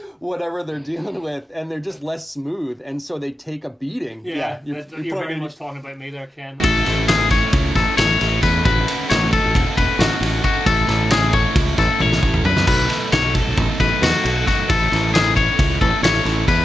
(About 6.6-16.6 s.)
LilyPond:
<<
  \new Staff \with { instrumentName = "Clean electric guitar" } { \time 9/8 \key a \lydian \tempo 4. = 89 a'4 gis'8 cis''4 a'8 cis''4 b'8 | b'4 cis''8 a'4 b'8 fis'4 fis'8 | a'4 gis'8 cis''4 a'8 cis''4 b'8 | b'4 cis''8 a'4 b'8 fis'4 fis'8 |
a'4 gis'8 cis''4 a'8 cis''4 b'8 | }
  \new Staff \with { instrumentName = "Overdriven electric guitar" } { \time 9/8 \key a \lydian <a cis' e' a'>8 <cis' e' a'>8 <a cis' e' a'>8 <cis' e' a'>8 <a cis' e' a'>4 <a cis' e' a'>8 <cis' e' a'>8 <a cis' e' a'>8 | <a cis' fis' a'>8 <cis' fis' a'>8 <a cis' fis' a'>8 <cis' fis' a'>8 <a cis' fis' a'>4 <a cis' fis' a'>8 <cis' fis' a'>8 <a cis' fis' a'>8 | <a cis' e' a'>8 <cis' e' a'>8 <a cis' e' a'>8 <cis' e' a'>8 <a cis' e' a'>4 <a cis' e' a'>8 <cis' e' a'>8 <a cis' e' a'>8 | <b, fis a dis' a'>8 <a dis' a'>8 <fis a dis' a'>8 <a dis' a'>8 <b, fis a dis' a'>4 <fis a dis' a'>8 <a dis' a'>8 <b, fis a dis' a'>8 |
<a cis' e' a'>8 <cis' e' a'>8 <a cis' e' a'>8 <cis' e' a'>8 <a cis' e' a'>4 <a cis' e' a'>8 <cis' e' a'>8 <a cis' e' a'>8 | }
  \new Staff \with { instrumentName = "Fingered electric bass" } { \clef bass \time 9/8 \key a \lydian a,,8 a,,4. cis,8 a,,16 r16 a,,8 a,,8 e,8 | a,,8 r8 a,,8. a,,16 e,,16 r16 e,,16 r16 a,,16 r16 a,,8 r8 | a,,8 a,,4. cis,8 a,,16 r16 a,,8 a,,8 fis,8 | b,,8 r8 b,,8. b,,16 a,,16 r16 a,,16 r16 e,16 r16 b,,8 r8 |
a,,8 a,,4. cis,8 a,,16 r16 a,,8 a,,8 e,8 | }
  \new DrumStaff \with { instrumentName = "Drums" } \drummode { \time 9/8 <bd cymr>8 <cymr sn>8 <cymr sn>8 <bd cymr sn>8 <bd cymr>8 <bd cymr sn>8 <cymr sn>8 <cymr sn>8 <bd cymr sn>8 | <bd cymr>8 cymr8 <cymr sn>8 <bd cymr>8 <bd cymr>8 <bd cymr>8 <cymr sn>8 <cymr sn>8 <bd cymr>8 | <bd cymr>8 <cymr sn>8 <cymr sn>8 <bd cymr>8 <bd cymr>8 <bd cymr sn>8 tommh16 sn16 bd16 toml16 tomfh16 sn16 | <cymc bd cymr>8 <cymr sn>8 <cymr sn>8 <bd cymr>8 <bd cymr>8 <bd cymr>8 <cymr sn>8 cymr8 <bd cymr sn>8 |
<bd cymr>8 <cymr sn>8 <cymr sn>8 <bd cymr>8 <bd cymr>8 <bd cymr>8 <cymr sn>8 <cymr sn>8 <bd cymr>8 | }
>>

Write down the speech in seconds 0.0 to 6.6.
whatever they're dealing mm-hmm. with and they're just less smooth and so they take a beating Yeah, you're, you're, you're very much talking about me there, Ken.